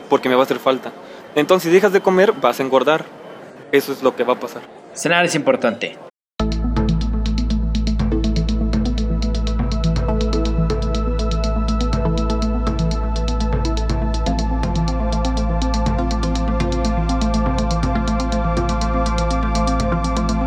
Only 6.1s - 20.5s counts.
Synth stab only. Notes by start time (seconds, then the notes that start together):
6.40 A3 E4 A4
6.76 A3 E4 A4
8.12 A3 E4 A4
8.36 A3 E4 A4
8.73 A3 E4 A4
10.08 A3 E4 A4
10.33 A3 E4 A4
10.70 A3 E4 A4
12.05 A3 E4 A4
12.30 A3 E4 A4
12.67 A3 E4 A4
14.26 F3 C4 F4
14.63 F3 C4 F4
15.99 F3 C4 F4
16.23 F3 C4 F4
16.60 F3 C4 F4
17.95 F3 C4 F4
18.20 F3 C4 F4
18.57 F3 C4 F4
19.92 F3 C4 F4
20.17 F3 C4 F4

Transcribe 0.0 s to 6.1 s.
porque me va a hacer falta. Entonces, si dejas de comer, vas a engordar. Eso es lo que va a pasar. Cenar es importante.